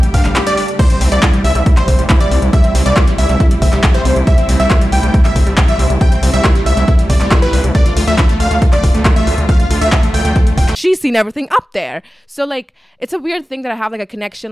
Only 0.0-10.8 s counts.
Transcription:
Already playing: D3 G3 A3 G4
0.03 G3, closed hi-hat
0.14 G2 D4 F5, kick, open hi-hat
0.25 G1 G3, clap, closed hi-hat
0.36 G4, clap, closed hi-hat
0.47 G3 D5, closed hi-hat
0.57 D4, open hi-hat
0.68 closed hi-hat
0.79 C3 G3 A3 E4 C5, kick, closed hi-hat, crash
0.90 C4, closed hi-hat
1.01 C2 C4, open hi-hat
1.12 C2 G3 D5, closed hi-hat
1.23 E4, kick, clap, closed hi-hat
1.34 G3, closed hi-hat
1.44 C2 E5, open hi-hat
1.55 C2 G3, closed hi-hat
1.66 E4, kick, closed hi-hat
1.77 G3 C5, clap, closed hi-hat
1.88 G1 C4, kick, open hi-hat
1.99 C2 G3, closed hi-hat
2.10 E4, kick, clap, closed hi-hat
2.20 G3 D5, closed hi-hat
2.31 C2 C4, open hi-hat
2.42 C2, closed hi-hat
2.53 G3 E5, kick, closed hi-hat
2.64 C4, closed hi-hat
2.75 C2 C4, open hi-hat
2.86 C2 G3 D5, closed hi-hat
2.97 E4, kick, clap, closed hi-hat
3.08 G3, closed hi-hat
3.18 C2 E5, open hi-hat
3.29 C2 G3, closed hi-hat
3.40 E4, kick, closed hi-hat
3.51 G3, closed hi-hat
3.62 G1 C4 E5, kick, open hi-hat
3.73 C2 G3, clap, closed hi-hat
3.84 E4, kick, clap, closed hi-hat
3.94 G3 C5, closed hi-hat
4.05 C2 C4, open hi-hat
4.16 C2, closed hi-hat
4.27 G3 E5, kick, closed hi-hat
4.38 C4, closed hi-hat
4.49 C2 C4, open hi-hat
4.60 C2 G3 E5, closed hi-hat
4.71 E4, kick, clap, closed hi-hat
4.81 G3, closed hi-hat
4.92 C2 G5, open hi-hat
5.03 C2 G3, closed hi-hat
5.14 E4, kick, closed hi-hat
5.25 G3 E5, clap, closed hi-hat
5.36 G1 C4, kick, open hi-hat
5.47 C2 G3, closed hi-hat
5.58 E4, kick, clap, closed hi-hat
5.68 G3 E5, closed hi-hat
5.79 C2 C4, open hi-hat
5.90 C2, closed hi-hat
6.01 G3 G5, kick, closed hi-hat
6.12 C4, closed hi-hat
6.23 C2 C4, open hi-hat
6.33 C2 G3 E5
6.44 E4, kick, clap, closed hi-hat
6.55 G3, closed hi-hat
6.66 C2 E5, open hi-hat
6.77 C2 G3, closed hi-hat
6.88 E4, kick, closed hi-hat
6.99 G3, closed hi-hat
7.10 G1 C4 D5, kick, open hi-hat
7.21 C2 G3, clap, closed hi-hat
7.31 E4, kick, clap, closed hi-hat
7.42 G3 B4, closed hi-hat
7.53 C2 C4, open hi-hat
7.64 C2, closed hi-hat
7.75 D3 F3 A3 F4 D5, kick, closed hi-hat
7.86 F4, closed hi-hat
7.97 D2 F4, open hi-hat
8.07 D2 A3 E5
8.18 A4, kick, clap, closed hi-hat
8.29 A3, closed hi-hat
8.40 D2 F5, open hi-hat
8.51 D2 A3, closed hi-hat
8.62 A4, kick, closed hi-hat
8.73 A3 D5, clap, closed hi-hat
8.84 D1 F4, kick, open hi-hat
8.94 D2 A3, closed hi-hat
9.05 A4, kick, clap, closed hi-hat
9.16 A3 E5, closed hi-hat
9.27 D2 F4, open hi-hat
9.38 D2, closed hi-hat
9.49 A3 F5, kick, closed hi-hat
9.60 F4, closed hi-hat
9.70 D2 F4, open hi-hat
9.81 D2 A3 E5, closed hi-hat
9.92 A4, kick, clap, closed hi-hat
10.03 A3, closed hi-hat
10.14 D2 G5, open hi-hat
10.25 D2 A3, closed hi-hat
10.36 A4, kick, closed hi-hat
10.47 A3, closed hi-hat
10.57 D1 F4 G5, kick, open hi-hat
10.68 D2 A3, clap, closed hi-hat

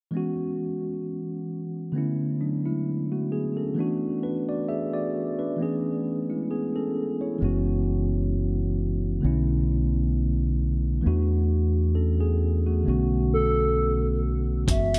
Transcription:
0.11 E3 G#3 B3
0.15 C#4 F#4
1.92 D3 A3 B3
1.97 C#4 E4
2.41 F#3 D4
2.66 G#3 E4
3.12 A3 F#4
3.32 B3 G#4
3.57 C#4 A4
3.75 E3 A3 B3
3.79 D4 F#4
4.23 D4 B4
4.49 F#4 D5
4.69 G#4 E5
4.94 F#4 D5
5.39 D4 B4
5.57 E3 A3 B3
5.61 C#4 G#4
6.30 G#3 E4
6.51 B3 G#4
6.76 C#4 A4
7.21 E4 C#5
7.39 F#1 E3 G#3 B3
7.43 C#4 F#4
9.21 B1 D3 A3 B3
9.25 C#4 E4
11.01 E3 A3 B3
11.06 E2 D4 F#4
11.95 C#4 A4
12.21 B3 G#4
12.66 A3 F#4
12.84 B1 D3 A3 B3
12.88 C#4 F#4
13.34 A4
14.66 F#1 E3 G#3 B3 C#4 F#4 E5, kick, closed hi-hat
14.94 closed hi-hat

